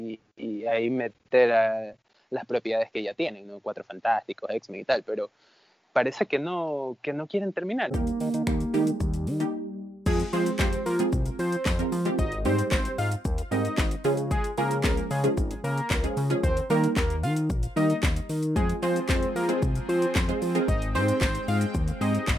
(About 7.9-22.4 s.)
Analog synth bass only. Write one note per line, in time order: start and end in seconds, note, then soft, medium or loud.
7.94 8.11 D#2 loud
8.21 8.29 D#3 loud
8.34 8.43 D#3 loud
8.47 8.64 D#2 loud
8.74 8.91 D#3 loud
9.00 9.28 D#2 loud
9.27 9.44 D#3 loud
10.06 10.24 F2 loud
10.33 10.50 F3 loud
10.59 10.77 F2 loud
10.86 11.03 F3 loud
11.13 11.30 C2 loud
11.39 11.56 F3 loud
11.66 11.83 F2 loud
11.92 12.09 F3 loud
12.19 12.47 G#1 loud
12.45 12.63 G#2 loud
12.72 12.89 G#1 loud
12.98 13.16 G#2 loud
13.25 13.42 D#2 loud
13.51 13.69 G#2 medium
13.78 13.95 G#1 loud
14.04 14.39 C#3 loud
14.58 14.85 C#3 loud
14.84 15.01 C#2 loud
15.11 15.28 C#3 loud
15.37 15.55 G#1 loud
15.64 15.81 C#3 loud
15.91 16.08 C#2 loud
16.17 16.34 C#3 loud
16.44 16.61 D#2 loud
16.70 16.87 D#3 loud
16.97 17.25 D#2 loud
17.23 17.52 D#3 loud
17.50 17.67 A#1 loud
17.76 17.94 D#3 medium
18.03 18.20 D#2 loud
18.29 18.58 D#3 loud
18.56 18.73 F2 loud
18.83 19.00 F3 loud
19.09 19.26 F2 loud
19.36 19.53 F3 loud
19.62 19.80 C2 loud
19.89 20.06 F3 loud
20.16 20.33 F2 loud
20.42 20.59 F3 loud
20.68 20.97 G#1 loud
20.95 21.12 G#2 loud
21.21 21.39 G#1 loud
21.48 21.65 G#2 loud
21.75 21.92 D#2 loud
22.01 22.18 G#2 medium
22.28 22.38 G#1 loud